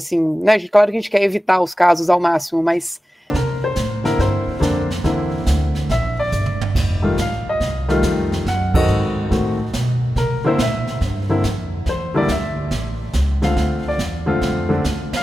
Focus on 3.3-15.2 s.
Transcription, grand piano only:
X:1
M:4/4
L:1/8
Q:"Swing" 1/4=141
K:Cmix
V:1 name="Grand piano"
B c2 B c3 z | z4 e d2 z | z2 f _e2 z3 | ^f ^d2 z4 z |
B c e2 z4 | c d e2 z3 ^e- | ^e d z4 z f |]
V:2 name="Grand piano"
z3 [D,B,CE]3 [D,B,CD] z | [D,B,CE]4- [D,B,CE] z3 | z [_E,G,A,F] z3 [E,G,A,F]3 | z [^D,C^FA]3 [D,A,CF] z3 |
z [D,B,CE] z3 [D,B,CE] z2 | z [D,G,B,E] z4 z [D,A,C^E]- | [D,A,C^E]2 z [D,A,CF]2 [D,A,CD] z2 |]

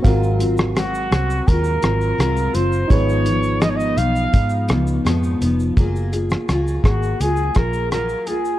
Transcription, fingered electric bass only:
X:1
M:4/4
L:1/8
Q:1/4=84
K:F#
V:1 name="Fingered electric bass" clef=bass
G,,,3 ^B,,, D,, G,,, B,,, F,,, | G,,,3 B,,, G,, C,, E,, E,,, | F,,,2 C,, G,,, C,, A,,,2 z |]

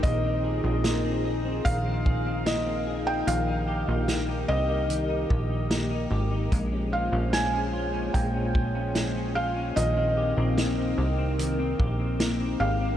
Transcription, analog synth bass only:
X:1
M:4/4
L:1/16
Q:1/4=74
K:Bbdor
V:1 name="Analog synth bass" clef=bass
B,,,3 B,,,4- B,,, B,,,8 | B,,,3 B,,,3 C,,4 B,,,4 A,,,2 | B,,,3 B,,,4- B,,, B,,,8 | B,,,3 B,,,3 C,,4 B,,,4 A,,,2 |]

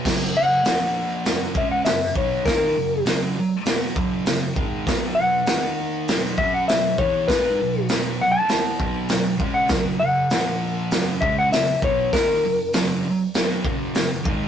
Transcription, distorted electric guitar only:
X:1
M:4/4
L:1/8
Q:1/4=99
K:F#
V:1 name="Distorted electric guitar" clef=bass
[F,,C,F,] [F,,C,] [A,,E,A,]2 [F,,C,F,] [C,G,C] [F,,C,] [B,,F,B,] | [D,A,D] [F,,C,] [F,,C,F,] z [B,,F,B,] [F,,C,F,] [F,,C,] [G,,D,G,] | [B,,F,B,] [B,,F,] [D,A,D]2 [B,,F,B,] [F,CF] [B,,F,] [=E,B,=E] | [G,DG] [B,,F,] [B,,F,B,] z [=E,B,=E] [B,,F,B,] [B,,F,] [C,G,C] |
[F,,C,F,] [F,,C,] [A,,E,A,]2 [F,,C,F,] [C,G,C] [F,,C,] [B,,F,B,] | [D,A,D] [F,,C,] [F,,C,F,] z [B,,F,B,] [F,,C,F,] [F,,C,] [G,,D,G,] |]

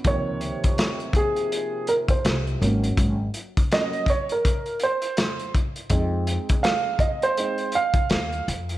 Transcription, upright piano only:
X:1
M:4/4
L:1/16
Q:"Swing 16ths" 1/4=82
K:Db
V:1 name="Upright piano"
d6 A4 B c2 z3 | z4 e2 d B3 c4 z2 | z4 f2 e c3 f4 z2 |]
V:2 name="Upright piano"
[C,E,F,B,]12- [C,E,F,B,]2 [G,B,D]2 | z4 [G,B,D]2 z8 z2 | [A,CE]8 [A,CE]2 z6 |]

